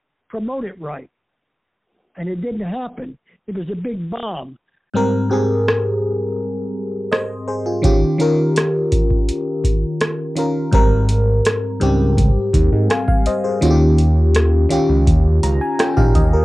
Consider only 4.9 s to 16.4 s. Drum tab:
HH |----------------|x-x-x-x-x-x-x-x-|x-x-x-x-x-x-x-x-|x-x-x-x-x-x-x-x-|
SD |----r-------r---|----r-------r---|----r-------r---|----r-------r---|
BD |----------------|o-----oo--o-----|o-------o-o--o--|--------o----oo-|